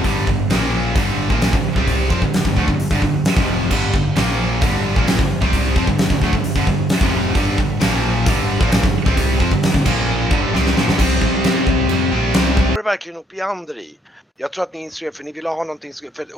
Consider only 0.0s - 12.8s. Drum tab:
CC |----------------|----------------|x---------------|----------------|
HH |o---o---o---o---|o---o---o---o---|----o---o---o---|o---o---o---o---|
SD |----o-------o---|----o-------o---|----o-------o---|----o-o-----o---|
BD |o-o-----o--o-o-o|o-oo-ooo-oo--o--|o-o-----o--o-o-o|o-oo-ooo-oo--o--|

CC |----------------|------x---------|x---x---x---x---|
HH |o---o---o---o---|o---o-----------|----------------|
SD |----o-------o---|----o-------oooo|----o-------o---|
BD |o-o-----o--o-o-o|o-oo-oo---o-----|o-o---o-------o-|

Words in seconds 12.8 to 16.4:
det verkligen opiander i? Jag tror att ni instruerar, för ni vill ha någonting, som- för